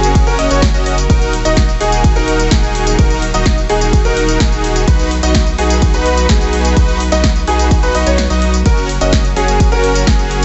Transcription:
Already playing: sub bass F#1, string section C#3 F#3 A#3 F#4 A#4, supersaw synth C#4 F#4 G#4, grand piano G#4
0.03 closed hi-hat, tambourine
0.15 kick, closed hi-hat, ride, tambourine
0.27 sub bass F#1, supersaw synth C#4 F#4 A#4, grand piano A#4, closed hi-hat, tambourine
0.39 sub bass F#1, supersaw synth C#4 F#4 D#5, grand piano D#5, open hi-hat
0.51 sub bass F#1, supersaw synth C#4 F#4 C#5, grand piano C#5, closed hi-hat, tambourine
0.62 kick, snare, closed hi-hat, ride, tambourine
0.74 sub bass F#1, supersaw synth C#4 F#4 D#5, grand piano D#5, closed hi-hat, tambourine
0.86 open hi-hat
0.98 closed hi-hat, tambourine
1.10 sub bass D#1, string section D#3 F#3 A#3, supersaw synth D#4 F#4 A#4, grand piano A#4, kick, closed hi-hat, ride, tambourine
1.22 closed hi-hat, tambourine
1.33 open hi-hat
1.45 sub bass D#1, supersaw synth D#4 F#4 D#5, grand piano D#5, closed hi-hat, tambourine
1.57 kick, snare, closed hi-hat, ride, tambourine
1.69 closed hi-hat, tambourine
1.80 sub bass D#1, supersaw synth D#4 F#4 G#4, grand piano G#4, open hi-hat
1.92 closed hi-hat, tambourine
2.04 kick, closed hi-hat, ride, tambourine
2.16 sub bass D#1, supersaw synth D#4 F#4 A#4, grand piano A#4, closed hi-hat, tambourine
2.28 open hi-hat
2.40 closed hi-hat, tambourine
2.51 sub bass D#1, supersaw synth D#4 F#4 G#4, grand piano G#4, kick, snare, closed hi-hat, ride, tambourine
2.63 closed hi-hat, tambourine
2.75 open hi-hat
2.87 closed hi-hat, tambourine
2.99 sub bass D#1, supersaw synth D#4 F#4 A#4, grand piano A#4, kick, closed hi-hat, ride, tambourine
3.10 closed hi-hat, tambourine
3.22 open hi-hat
3.34 sub bass D#1, supersaw synth D#4 F#4 D#5, grand piano D#5, closed hi-hat, tambourine
3.46 kick, snare, closed hi-hat, ride, tambourine
3.58 closed hi-hat, tambourine
3.70 sub bass D#1, supersaw synth D#4 F#4 G#4, grand piano G#4, open hi-hat
3.81 closed hi-hat, tambourine
3.93 kick, closed hi-hat, ride, tambourine
4.05 sub bass D#1, supersaw synth D#4 F#4 A#4, grand piano A#4, closed hi-hat, tambourine
4.17 open hi-hat
4.29 closed hi-hat, tambourine
4.40 sub bass D#1, supersaw synth D#4 F#4 G#4, grand piano G#4, kick, snare, closed hi-hat, ride, tambourine
4.52 closed hi-hat, tambourine
4.64 open hi-hat
4.76 closed hi-hat, tambourine
4.88 sub bass B1, string section F#3 B3 F#4 B4, supersaw synth D#4 F#4 B4, grand piano B4, kick, closed hi-hat, ride, tambourine
4.99 closed hi-hat, tambourine
5.11 open hi-hat
5.23 sub bass B1, supersaw synth D#4 F#4 D#5, grand piano D#5, closed hi-hat, tambourine
5.35 kick, snare, closed hi-hat, ride, tambourine
5.47 closed hi-hat, tambourine
5.58 sub bass B1, supersaw synth D#4 F#4 G#4, grand piano G#4, open hi-hat
5.70 closed hi-hat, tambourine
5.82 kick, closed hi-hat, ride, tambourine
5.94 sub bass B1, supersaw synth D#4 F#4 B4, grand piano B4, closed hi-hat, tambourine
6.06 open hi-hat
6.18 closed hi-hat, tambourine
6.29 sub bass B1, supersaw synth D#4 F#4 G#4, grand piano G#4, kick, snare, closed hi-hat, ride, tambourine
6.41 closed hi-hat, tambourine
6.53 open hi-hat
6.65 closed hi-hat, tambourine
6.77 sub bass B1, supersaw synth D#4 F#4 B4, grand piano B4, kick, closed hi-hat, ride, tambourine
6.88 closed hi-hat, tambourine
7.00 open hi-hat
7.12 sub bass B1, supersaw synth D#4 F#4 D#5, grand piano D#5, snare, closed hi-hat, tambourine
7.24 kick, snare, closed hi-hat, ride, tambourine
7.36 closed hi-hat, tambourine
7.47 sub bass B1, supersaw synth D#4 F#4 G#4, grand piano G#4, open hi-hat
7.59 closed hi-hat, tambourine
7.71 kick, closed hi-hat, ride, tambourine
7.83 sub bass B1, supersaw synth D#4 F#4 B4, grand piano B4, closed hi-hat, tambourine
7.95 sub bass B1, supersaw synth D#4 F#4 D#5, grand piano D#5, open hi-hat
8.07 sub bass B1, supersaw synth D#4 F#4 C#5, grand piano C#5, closed hi-hat, tambourine
8.18 snare, closed hi-hat, ride, tambourine
8.30 sub bass B1, supersaw synth D#4 F#4 D#5, grand piano D#5, closed hi-hat, tambourine
8.42 open hi-hat
8.54 closed hi-hat, tambourine
8.66 sub bass F#1, string section C#3 A#3 A#4, supersaw synth C#4 F#4 A#4, grand piano A#4, kick, closed hi-hat, ride, tambourine
8.77 closed hi-hat, tambourine
8.89 open hi-hat
9.01 sub bass F#1, supersaw synth C#4 F#4 D#5, grand piano D#5, closed hi-hat, tambourine
9.13 kick, snare, closed hi-hat, ride, tambourine
9.25 closed hi-hat, tambourine
9.36 sub bass F#1, supersaw synth C#4 F#4 G#4, grand piano G#4, open hi-hat
9.48 closed hi-hat, tambourine
9.60 kick, closed hi-hat, ride, tambourine
9.72 sub bass F#1, supersaw synth C#4 F#4 A#4, grand piano A#4, closed hi-hat, tambourine
9.84 open hi-hat
9.95 closed hi-hat, tambourine
10.07 sub bass F#1, supersaw synth C#4 F#4 G#4, grand piano G#4, kick, snare, closed hi-hat, ride, tambourine
10.19 closed hi-hat, tambourine
10.31 open hi-hat

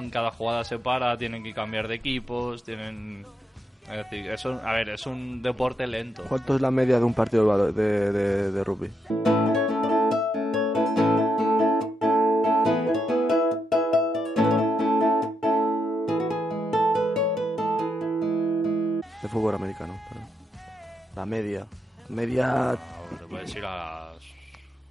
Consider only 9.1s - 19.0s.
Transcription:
Already playing: nylon-string guitar A2 E3 A3 C#4 E4 C#5
9.25 nylon-string guitar A2 E3 A3 C#4 E4 A4 B4
9.46 nylon-string guitar A3 C#4 E4 A4
9.54 nylon-string guitar C#5
9.68 nylon-string guitar A3 C#4 E4 A4
9.83 nylon-string guitar D5
9.89 nylon-string guitar A3 C#4 E4 A4
10.11 nylon-string guitar E5, muted nylon-string guitar stroke
10.34 nylon-string guitar A3 C#4
10.54 nylon-string guitar C#5
10.75 nylon-string guitar A3 C#4 E4 A4 B4
10.86 nylon-string guitar A4
10.96 nylon-string guitar A2 E3 A3 C#4 E4 A4
11.17 nylon-string guitar A3 C#4 E4 A4
11.38 nylon-string guitar A3 C#4 E4 A4
11.59 nylon-string guitar A3 C#4 E4 A4
11.81 muted nylon-string guitar stroke
12.01 nylon-string guitar A3 C#4 E4 A4
12.44 nylon-string guitar A3 C#4 E4 A4
12.65 nylon-string guitar E3 B3 E4 G#4 B4
12.87 nylon-string guitar E4 G#4 B4
12.94 nylon-string guitar C#5
13.08 nylon-string guitar B3 E4 G#4 B4
13.29 nylon-string guitar E4 G#4 B4 E5
13.51 muted nylon-string guitar stroke
13.72 nylon-string guitar E4 G#4 B4 E5
13.93 nylon-string guitar E5
14.14 nylon-string guitar D5
14.25 nylon-string guitar C#5
14.36 nylon-string guitar A2 E3 A3 C#4 E4 A4 C#5
14.44 nylon-string guitar B4
14.51 nylon-string guitar C#5
14.58 nylon-string guitar A3 C#4 E4 A4
14.79 nylon-string guitar A3 C#4 E4 A4
15.00 nylon-string guitar A3 C#4 E4 A4
15.22 muted nylon-string guitar stroke
15.43 nylon-string guitar A3 C#4 E4 A4
16.08 nylon-string guitar E3 G#4
16.20 nylon-string guitar F#4
16.30 nylon-string guitar G#4
16.51 nylon-string guitar G#3
16.73 nylon-string guitar A4
16.94 nylon-string guitar G#3 B4
17.16 nylon-string guitar C#5
17.37 nylon-string guitar B4
17.58 nylon-string guitar G#3 A4
17.79 nylon-string guitar E3 G#4
18.01 nylon-string guitar E4
18.22 nylon-string guitar G#3
18.64 nylon-string guitar G#3

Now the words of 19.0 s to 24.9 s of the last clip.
De fútbol americano. perdón. La media. Media. Te puedes ir a las...